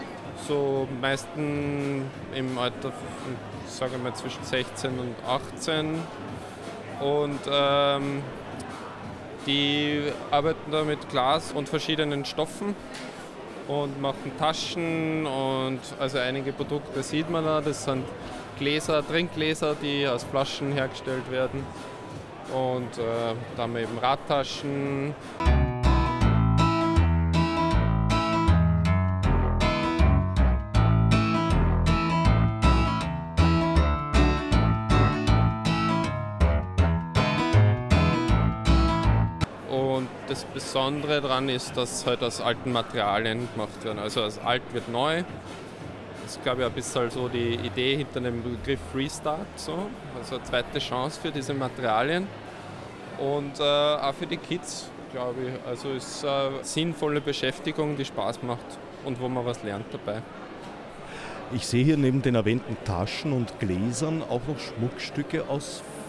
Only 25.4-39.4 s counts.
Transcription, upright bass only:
25.45 25.65 C#2 medium
25.68 muted upright bass stroke medium
25.83 26.03 B1 medium
26.06 muted upright bass stroke medium
26.21 26.63 A1 loud
26.81 muted upright bass stroke medium
26.96 27.39 E2 medium
27.57 muted upright bass stroke medium
27.72 28.15 A1 medium
28.32 muted upright bass stroke medium
28.47 28.90 E2 medium
29.08 muted upright bass stroke medium
29.23 29.65 E1 medium
29.84 muted upright bass stroke medium
29.99 30.18 C#2 medium
30.22 muted upright bass stroke medium
30.37 30.56 B1 medium
30.59 muted upright bass stroke medium
30.74 31.17 A1 loud
31.34 muted upright bass stroke medium
31.49 31.92 E1 medium
32.10 muted upright bass stroke medium
32.25 32.47 A1 medium
32.48 muted upright bass stroke medium
32.63 32.85 B1 loud
33.00 33.22 C#2 medium
33.23 muted upright bass stroke soft
33.38 33.60 E2 medium
33.61 muted upright bass stroke medium
33.75 33.98 D2 loud
33.99 muted upright bass stroke medium
34.13 34.35 B1 loud
34.36 muted upright bass stroke medium
34.51 34.74 A1 medium
34.74 muted upright bass stroke medium
34.89 35.11 G#1 medium
35.12 muted upright bass stroke medium
35.27 35.50 A1 medium
35.50 muted upright bass stroke medium
35.65 35.86 B1 medium
35.88 muted upright bass stroke soft
36.02 36.24 C#2 medium
36.26 muted upright bass stroke soft
36.40 36.62 D2 loud
36.63 muted upright bass stroke medium
36.78 37.00 E2 medium
37.01 muted upright bass stroke medium
37.15 37.38 B2 medium
37.39 muted upright bass stroke medium
37.53 37.76 G#2 medium
37.77 muted upright bass stroke medium
37.91 38.13 E2 loud
38.14 muted upright bass stroke medium
38.28 38.51 A1 medium
38.52 muted upright bass stroke medium
38.66 38.88 B1 medium
38.90 muted upright bass stroke medium
39.04 39.26 A1 medium
39.27 muted upright bass stroke medium

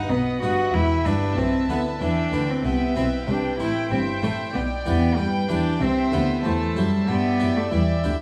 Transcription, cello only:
0.00 0.11 D#4 medium
0.10 0.41 B3 medium
0.42 0.75 F#4 medium
0.74 1.07 E4 medium
1.06 1.39 D4 medium
1.38 1.69 C4 medium
1.70 1.78 B3 medium
2.01 2.51 D4 medium
2.50 2.66 C4 medium
2.65 2.95 B3 medium
2.96 3.04 C4 medium
3.28 3.58 D4 medium
3.59 3.90 E4 medium
3.91 3.99 C4 medium
4.23 4.31 A3 medium
4.55 4.63 B3 medium
4.86 5.19 B3 medium
5.18 5.49 G3 medium
5.49 5.83 D4 medium
5.81 6.14 C4 medium
6.13 6.46 B3 medium
6.45 6.78 A3 medium
6.76 7.09 G3 medium
7.08 7.58 B3 medium
7.56 7.71 A3 medium
7.72 7.80 G3 medium

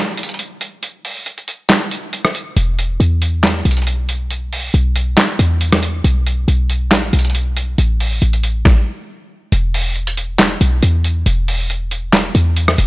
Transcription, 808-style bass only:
2.57 2.98 E1 loud
3.00 3.63 E2 loud
3.65 4.70 B1 loud
4.74 5.16 B1 loud
5.39 6.02 E2 loud
6.04 6.46 B1 loud
6.48 6.93 B1 loud
6.91 7.12 A1 loud
7.13 7.76 B1 loud
7.78 8.20 A1 loud
8.22 8.64 A1 loud
9.52 10.57 E1 loud
10.61 10.82 B1 loud
10.83 11.24 E2 loud
11.26 12.31 E1 loud
12.35 12.77 E2 loud
12.78 12.87 E1 loud

